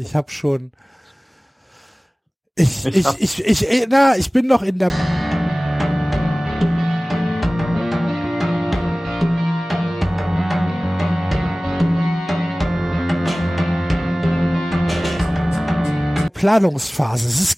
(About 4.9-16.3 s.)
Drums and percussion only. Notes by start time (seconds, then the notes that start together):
4.99 floor tom
5.31 floor tom
5.80 floor tom
6.12 kick, floor tom
6.61 mid tom
7.10 floor tom
7.42 kick, floor tom
7.59 floor tom
7.92 floor tom
8.40 floor tom
8.72 kick, floor tom
9.21 mid tom
9.70 floor tom
10.01 kick, floor tom
10.18 floor tom
10.50 floor tom
11.00 floor tom
11.31 kick, floor tom
11.80 mid tom
12.29 floor tom
12.60 kick, floor tom
13.09 floor tom
13.25 snare, floor tom
13.58 floor tom
13.90 kick, floor tom
14.23 mid tom
14.72 floor tom
14.88 snare
15.03 snare
15.19 kick, floor tom, shaker
15.35 floor tom
15.52 shaker
15.68 floor tom
15.85 shaker
16.16 floor tom, shaker